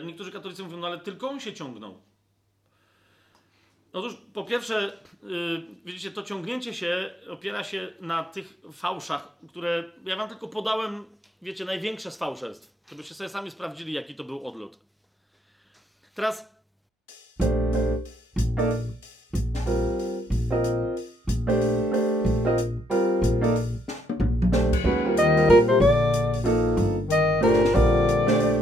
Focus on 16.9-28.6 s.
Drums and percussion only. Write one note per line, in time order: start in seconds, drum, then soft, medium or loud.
17.08 open hi-hat soft
17.41 closed hi-hat soft
17.73 open hi-hat soft
18.05 open hi-hat soft
18.38 closed hi-hat soft
18.59 open hi-hat soft
18.71 open hi-hat soft
19.02 open hi-hat soft
19.35 closed hi-hat soft
19.55 snare soft
19.55 open hi-hat soft
19.67 open hi-hat soft
19.99 open hi-hat soft
20.32 open hi-hat soft
20.64 closed hi-hat soft
20.97 open hi-hat soft
21.29 closed hi-hat soft
21.49 open hi-hat soft
21.61 open hi-hat soft
21.94 open hi-hat soft
22.26 open hi-hat soft
22.58 closed hi-hat soft
22.91 open hi-hat soft
23.24 closed hi-hat soft
23.44 open hi-hat soft
23.56 open hi-hat soft
23.88 snare soft
24.09 high tom soft
24.20 high tom soft
24.42 mid tom medium
24.53 snare soft
24.73 kick medium
24.73 crash medium
25.17 closed hi-hat soft
25.37 open hi-hat soft
25.50 open hi-hat soft
25.82 open hi-hat soft
26.13 closed hi-hat soft
26.33 open hi-hat soft
26.45 open hi-hat soft
26.77 open hi-hat soft
27.10 closed hi-hat soft
27.43 open hi-hat soft
27.54 snare soft
27.65 snare soft
27.76 open hi-hat soft
28.09 closed hi-hat soft
28.28 snare soft
28.28 open hi-hat soft
28.40 open hi-hat soft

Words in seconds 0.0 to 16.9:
Niektórzy katolicy mówią, no ale tylko on się ciągnął. Otóż po pierwsze, yy, widzicie, to ciągnięcie się opiera się na tych fałszach, które ja wam tylko podałem, wiecie, największe z fałszerstw. Żebyście sobie sami sprawdzili, jaki to był odlot. Teraz